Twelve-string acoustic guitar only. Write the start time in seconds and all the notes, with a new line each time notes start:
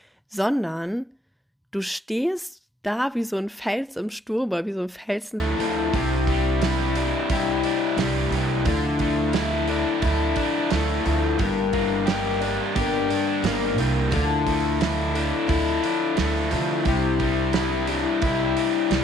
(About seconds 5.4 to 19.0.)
Already playing: F3 D4 E4 A4
5.59 D4 E4 A4
5.94 C3 G3 D4 E4 G4
6.62 G3 D4 E4 G4
6.96 D4 E4 G4
7.30 C3 G3 D4 E4 G4
7.98 G3 D4 E4 G4
8.33 D4 E4 G4
8.66 D3 F3 D4 E4 A4
9.35 F3 D4 E4 A4
9.68 D4 E4 A4
10.04 D3 F3 D4 E4 A4
10.72 F3 D4 E4 A4
11.05 D4 E4 A4
11.38 G2 D3 G3 A#3 D4 A#4
12.08 G3 A#3 D4 A#4
12.42 G3 A#3 D4 A#4
12.76 G2 D3 G3 A#3 D4 A#4
13.42 G3 A#3 D4 A#4
13.78 G3 A#3 D4 A#4
14.11 D3 F3 D4 E4 A4
14.80 F3 D4 E4 A4
15.14 D4 E4 A4
15.47 D3 F3 D4 E4 A4
16.17 F3 D4 E4 A4
16.52 D4 E4 A4
16.86 C3 G3 D4 E4 G4
17.54 G3 D4 E4 G4
17.89 D4 E4 G4
18.24 C3 G3 D4 E4 G4
18.92 G3 D4 E4 G4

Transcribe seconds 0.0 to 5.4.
sondern du stehst da wie so ein Fels im Sturm oder wie so ein Fels in